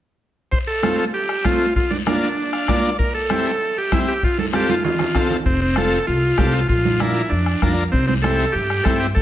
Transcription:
0.52 0.59 C5 medium
0.52 bombo low medium
0.52 long guiro medium
0.67 0.97 A4 medium
0.82 1.04 A3 medium
0.82 1.05 C4 medium
0.82 1.05 F4 medium
0.82 bombo rim medium
0.82 high conga medium
0.82 short guiro medium
0.98 1.05 A4 medium
0.98 short guiro medium
1.14 1.46 G4 medium
1.14 long guiro medium
1.29 bombo rim medium
1.44 1.66 A3 medium
1.44 1.66 C4 medium
1.44 1.74 F4 loud
1.44 1.67 F4 medium
1.44 bombo low medium
1.44 bombo rim medium
1.44 high conga medium
1.44 short guiro medium
1.60 short guiro medium
1.76 1.92 F4 medium
1.76 bombo low medium
1.76 long guiro medium
1.90 1.98 D4 medium
1.90 high conga medium
2.06 2.28 A#3 medium
2.06 2.80 D4 medium
2.06 2.28 D4 medium
2.06 2.29 F4 medium
2.06 bombo rim medium
2.06 high conga medium
2.06 short guiro medium
2.22 short guiro medium
2.38 long guiro medium
2.53 2.67 F5 medium
2.53 bombo rim medium
2.68 2.90 A#3 medium
2.68 2.90 D4 medium
2.68 2.90 F4 medium
2.68 2.97 D5 medium
2.68 bombo low medium
2.68 bombo rim medium
2.68 high conga medium
2.68 short guiro medium
2.84 short guiro medium
2.99 3.13 A#4 medium
2.99 bombo low medium
2.99 long guiro medium
3.15 3.46 A4 medium
3.30 3.52 C4 medium
3.30 3.52 E4 medium
3.30 3.52 G4 medium
3.30 bombo rim medium
3.30 high conga medium
3.30 short guiro medium
3.45 3.78 A4 medium
3.45 short guiro medium
3.61 long guiro medium
3.78 3.93 G4 medium
3.92 4.13 C4 medium
3.92 4.14 E4 medium
3.92 4.00 E4 medium
3.92 4.14 G4 medium
3.92 bombo low medium
3.92 bombo rim medium
3.92 high conga medium
3.92 short guiro medium
4.07 4.24 G4 medium
4.07 short guiro medium
4.23 4.38 F4 medium
4.23 bombo low medium
4.23 long guiro medium
4.38 4.46 A4 medium
4.38 high conga medium
4.53 4.75 C4 medium
4.53 4.75 F4 medium
4.53 4.70 G4 medium
4.53 4.75 A4 medium
4.53 bombo rim medium
4.53 high conga medium
4.53 short guiro medium
4.69 4.83 F4 medium
4.69 high conga medium
4.69 short guiro medium
4.84 5.27 F4 medium
4.84 low conga medium
4.84 long guiro medium
4.99 bombo rim medium
4.99 low conga medium
5.15 5.37 C4 medium
5.15 5.37 F4 medium
5.15 5.37 A4 medium
5.15 bombo low medium
5.15 bombo rim medium
5.15 low conga medium
5.15 short guiro medium
5.30 low conga medium
5.30 short guiro medium
5.46 5.95 F1 medium
5.46 5.60 C4 medium
5.46 bombo low medium
5.46 long guiro medium
5.62 5.77 C4 medium
5.76 5.99 C4 medium
5.76 5.99 F4 medium
5.76 6.06 A4 medium
5.76 5.99 A4 medium
5.76 bombo rim medium
5.76 high conga medium
5.76 short guiro medium
5.92 short guiro medium
6.07 6.32 C2 medium
6.07 6.39 F4 medium
6.07 long guiro medium
6.37 6.63 C2 medium
6.37 6.60 C4 medium
6.37 6.60 F4 medium
6.37 6.54 G4 medium
6.37 6.60 A4 medium
6.37 bombo low medium
6.37 bombo rim medium
6.37 high conga medium
6.37 short guiro medium
6.53 6.68 F4 medium
6.53 short guiro medium
6.69 7.19 A#1 medium
6.69 7.01 F4 medium
6.69 bombo low medium
6.69 long guiro medium
6.85 high conga medium
7.00 7.22 D4 medium
7.00 7.32 E4 medium
7.00 7.22 F4 medium
7.00 7.22 A#4 medium
7.00 bombo rim medium
7.00 high conga medium
7.00 short guiro medium
7.16 short guiro medium
7.30 7.56 F2 medium
7.30 7.73 D4 medium
7.30 long guiro medium
7.46 bombo rim medium
7.62 7.87 F2 medium
7.62 7.84 D4 medium
7.62 7.84 F4 medium
7.62 7.84 A#4 medium
7.62 bombo low medium
7.62 bombo rim medium
7.62 high conga medium
7.62 short guiro medium
7.78 short guiro medium
7.92 8.42 C2 medium
7.92 8.06 C4 medium
7.92 bombo low medium
7.92 long guiro medium
8.07 8.14 C4 medium
8.07 high conga medium
8.22 8.45 C4 medium
8.22 8.45 E4 medium
8.22 8.46 G4 medium
8.22 8.55 A4 loud
8.22 bombo rim medium
8.22 high conga medium
8.22 short guiro medium
8.40 short guiro medium
8.52 8.79 G2 medium
8.52 8.85 G4 medium
8.52 long guiro medium
8.70 bombo rim medium
8.84 9.10 G2 medium
8.84 9.07 C4 medium
8.84 9.07 E4 medium
8.84 9.07 G4 medium
8.84 8.99 A4 loud
8.84 bombo low medium
8.84 bombo rim medium
8.84 high conga medium
8.84 short guiro medium
9.00 9.07 G4 medium
9.00 short guiro medium
9.15 9.21 F2 medium
9.15 9.21 A4 loud
9.15 bombo low medium
9.15 long guiro medium

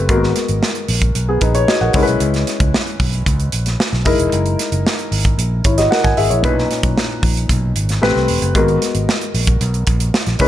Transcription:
0.00 0.11 A3 medium
0.00 0.12 C4 medium
0.00 0.12 G4 medium
0.00 0.12 B4 medium
0.08 0.31 G#1 loud
0.08 1.90 G#3 medium
0.08 0.16 A#3 medium
0.08 1.13 F#4 medium
0.08 1.14 A#4 medium
0.08 kick loud
0.08 closed hi-hat medium
0.16 1.16 B3 medium
0.23 snare soft
0.36 snare soft
0.36 closed hi-hat medium
0.48 0.60 G#1 medium
0.48 closed hi-hat soft
0.63 snare medium
0.75 closed hi-hat soft
0.88 1.11 A#1 medium
0.88 open hi-hat medium
1.02 kick medium
1.02 closed hi-hat soft
1.15 1.37 B1 medium
1.15 closed hi-hat medium
1.29 1.41 B3 medium
1.29 1.41 G#4 medium
1.41 1.64 A#1 medium
1.41 1.54 D#4 medium
1.41 1.54 B4 medium
1.41 kick medium
1.41 closed hi-hat medium
1.55 1.67 C#5 medium
1.55 closed hi-hat medium
1.68 1.81 F#4 medium
1.68 1.81 D#5 medium
1.68 snare loud
1.81 1.92 A#1 medium
1.81 1.95 A#4 medium
1.81 2.06 F#5 medium
1.93 2.05 C#2 loud
1.93 4.02 G#3 medium
1.93 4.02 C#4 medium
1.93 4.02 E4 medium
1.93 2.02 A#4 medium
1.93 kick loud
1.93 open hi-hat medium
2.03 4.06 B4 medium
2.07 2.19 B1 medium
2.07 closed hi-hat soft
2.20 2.43 C#2 loud
2.20 closed hi-hat medium
2.34 snare soft
2.34 closed hi-hat soft
2.47 snare soft
2.47 closed hi-hat medium
2.60 2.72 C#2 loud
2.60 kick loud
2.60 closed hi-hat soft
2.74 snare loud
2.87 closed hi-hat soft
3.00 3.22 B1 medium
3.00 kick loud
3.00 open hi-hat medium
3.14 closed hi-hat soft
3.26 3.49 C#2 loud
3.26 kick medium
3.26 closed hi-hat medium
3.40 closed hi-hat soft
3.52 3.75 A#1 medium
3.52 closed hi-hat medium
3.66 snare soft
3.66 closed hi-hat medium
3.80 snare loud
3.93 4.04 B1 medium
3.93 snare soft
4.05 4.17 F#1 medium
4.05 6.13 G#3 medium
4.05 5.61 D#4 medium
4.05 5.61 E4 medium
4.05 5.62 A#4 medium
4.05 kick medium
4.05 open hi-hat medium
4.19 4.30 E1 medium
4.19 closed hi-hat medium
4.32 4.55 F#1 loud
4.32 closed hi-hat medium
4.46 closed hi-hat soft
4.59 snare soft
4.59 closed hi-hat medium
4.72 4.83 F#1 loud
4.72 closed hi-hat soft
4.87 snare loud
4.99 closed hi-hat soft
5.12 5.34 G#1 medium
5.12 open hi-hat medium
5.25 kick medium
5.25 closed hi-hat soft
5.38 5.60 A#1 loud
5.38 closed hi-hat medium
5.64 5.87 G#1 medium
5.64 5.77 E4 medium
5.64 5.77 C#5 medium
5.64 kick medium
5.64 closed hi-hat medium
5.78 5.91 F#4 medium
5.78 5.90 D#5 medium
5.78 snare soft
5.78 closed hi-hat medium
5.91 6.04 A#4 medium
5.91 6.03 F#5 medium
5.91 snare loud
6.04 6.15 G#1 medium
6.04 6.17 G#5 medium
6.04 kick medium
6.04 snare soft
6.04 closed hi-hat soft
6.17 6.28 G#1 medium
6.17 6.30 G#4 medium
6.17 6.30 E5 medium
6.17 open hi-hat medium
6.30 6.44 A#1 medium
6.30 6.56 E4 soft
6.30 6.56 C#5 medium
6.30 closed hi-hat medium
6.42 6.66 B1 loud
6.42 7.98 A#2 medium
6.42 7.99 C#4 medium
6.42 7.99 D#4 medium
6.42 8.00 B4 medium
6.42 kick loud
6.42 closed hi-hat medium
6.58 snare soft
6.71 snare soft
6.71 closed hi-hat medium
6.83 6.94 B1 medium
6.83 kick loud
6.83 closed hi-hat soft
6.98 snare loud
7.23 7.45 A#1 loud
7.23 kick medium
7.23 open hi-hat medium
7.37 closed hi-hat medium
7.49 7.72 B1 medium
7.49 kick medium
7.49 closed hi-hat medium
7.76 7.98 G#1 medium
7.76 closed hi-hat medium
7.89 snare soft
7.89 closed hi-hat medium
8.01 8.13 A1 loud
8.01 8.55 A3 medium
8.01 8.55 C4 medium
8.01 8.55 G4 medium
8.01 8.55 B4 medium
8.01 snare loud
8.15 8.27 C2 medium
8.15 snare soft
8.28 8.40 E1 medium
8.28 open hi-hat medium
8.42 8.55 F#1 medium
8.42 closed hi-hat medium
8.54 8.77 G#1 loud
8.54 10.36 G#3 medium
8.54 10.36 B3 medium
8.54 10.37 F#4 medium
8.54 10.37 A#4 medium
8.54 kick loud
8.54 closed hi-hat medium
8.68 closed hi-hat soft
8.82 snare soft
8.82 closed hi-hat medium
8.95 9.06 G#1 medium
8.95 closed hi-hat soft
9.09 snare loud
9.21 closed hi-hat soft
9.34 9.56 A#1 medium
9.34 open hi-hat medium
9.47 kick medium
9.47 closed hi-hat soft
9.61 9.83 B1 loud
9.61 closed hi-hat medium
9.74 closed hi-hat soft
9.87 10.09 A#1 medium
9.87 kick loud
9.87 closed hi-hat medium
10.00 closed hi-hat medium
10.14 snare loud
10.26 10.38 A#1 medium
10.26 snare soft
10.26 closed hi-hat soft
10.39 10.48 C#2 medium
10.39 10.48 G#3 medium
10.39 10.48 C#4 medium
10.39 10.48 E4 medium
10.39 10.48 B4 medium
10.39 kick loud
10.39 open hi-hat medium

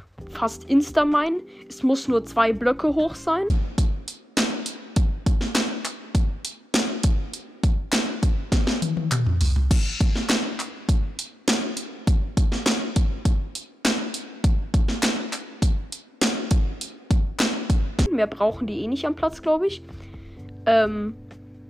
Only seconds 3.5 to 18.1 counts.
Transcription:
3.78 kick medium
3.78 closed hi-hat medium
4.08 closed hi-hat medium
4.37 snare loud
4.37 clap medium
4.37 closed hi-hat medium
4.66 closed hi-hat medium
4.96 kick loud
4.96 closed hi-hat medium
5.26 kick loud
5.26 closed hi-hat medium
5.41 snare soft
5.55 snare loud
5.55 clap loud
5.55 closed hi-hat medium
5.85 clap medium
5.85 closed hi-hat medium
6.15 kick medium
6.15 closed hi-hat medium
6.45 closed hi-hat medium
6.74 snare loud
6.74 clap medium
6.74 closed hi-hat loud
7.03 kick loud
7.03 closed hi-hat medium
7.33 closed hi-hat medium
7.63 kick medium
7.63 closed hi-hat medium
7.92 snare loud
7.92 clap medium
7.92 closed hi-hat medium
8.23 kick medium
8.23 closed hi-hat medium
8.52 kick medium
8.52 snare medium
8.52 closed hi-hat medium
8.67 snare medium
8.82 closed hi-hat medium
8.82 high tom medium
8.97 high tom medium
9.12 clap medium
9.12 closed hi-hat medium
9.12 mid tom medium
9.26 mid tom medium
9.41 floor tom loud
9.41 open hi-hat medium
9.56 floor tom medium
9.71 kick loud
9.71 closed hi-hat medium
9.71 crash loud
10.01 kick loud
10.01 closed hi-hat medium
10.16 snare soft
10.29 snare loud
10.29 clap loud
10.29 closed hi-hat medium
10.60 clap medium
10.60 closed hi-hat medium
10.89 kick medium
10.89 closed hi-hat medium
11.19 closed hi-hat medium
11.48 snare loud
11.48 clap medium
11.48 closed hi-hat loud
11.77 closed hi-hat medium
12.07 kick loud
12.07 closed hi-hat medium
12.37 kick medium
12.37 closed hi-hat medium
12.52 snare soft
12.66 snare loud
12.66 clap medium
12.66 closed hi-hat medium
12.96 kick medium
12.96 closed hi-hat medium
13.25 kick medium
13.25 closed hi-hat medium
13.55 closed hi-hat medium
13.85 snare loud
13.85 clap medium
13.85 closed hi-hat medium
14.14 closed hi-hat medium
14.44 kick loud
14.44 closed hi-hat medium
14.74 kick loud
14.74 closed hi-hat medium
14.88 snare soft
15.03 snare loud
15.03 clap loud
15.03 closed hi-hat medium
15.33 clap medium
15.33 closed hi-hat medium
15.62 kick medium
15.62 closed hi-hat medium
15.92 closed hi-hat medium
16.21 snare loud
16.21 clap medium
16.21 closed hi-hat loud
16.51 kick loud
16.51 closed hi-hat medium
16.81 closed hi-hat medium
17.11 kick loud
17.11 closed hi-hat medium
17.39 snare loud
17.39 clap loud
17.39 closed hi-hat medium
17.70 kick medium
17.70 closed hi-hat medium
17.99 kick medium
17.99 snare medium
17.99 closed hi-hat medium

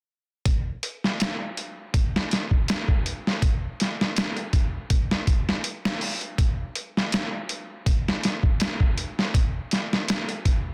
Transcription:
0.45 kick medium
0.45 closed hi-hat medium
0.83 closed hi-hat medium
1.04 snare soft
1.20 snare medium
1.20 closed hi-hat medium
1.57 closed hi-hat soft
1.94 kick medium
1.94 closed hi-hat medium
2.16 snare soft
2.31 snare soft
2.31 closed hi-hat medium
2.51 kick medium
2.68 snare loud
2.68 closed hi-hat medium
2.88 kick medium
3.06 closed hi-hat medium
3.27 snare soft
3.42 kick loud
3.42 closed hi-hat medium
3.80 snare soft
3.80 closed hi-hat medium
4.01 snare soft
4.16 snare loud
4.16 closed hi-hat medium
4.37 closed hi-hat soft
4.53 kick medium
4.53 closed hi-hat medium
4.90 kick medium
4.90 closed hi-hat medium
5.11 snare medium
5.27 kick medium
5.27 closed hi-hat medium
5.49 snare soft
5.64 closed hi-hat medium
5.85 snare loud
6.01 open hi-hat medium
6.21 closed hi-hat soft
6.38 kick medium
6.38 closed hi-hat medium
6.75 closed hi-hat medium
6.97 snare soft
7.12 snare medium
7.12 closed hi-hat medium
7.49 closed hi-hat medium
7.86 kick loud
7.86 closed hi-hat medium
8.08 snare soft
8.23 snare soft
8.23 closed hi-hat medium
8.43 kick medium
8.60 snare loud
8.60 closed hi-hat medium
8.80 kick medium
8.98 closed hi-hat medium
9.19 snare soft
9.34 kick medium
9.34 closed hi-hat medium
9.71 snare soft
9.71 closed hi-hat medium
9.93 snare soft
10.08 snare loud
10.08 closed hi-hat medium
10.29 closed hi-hat soft
10.45 kick medium
10.45 closed hi-hat medium

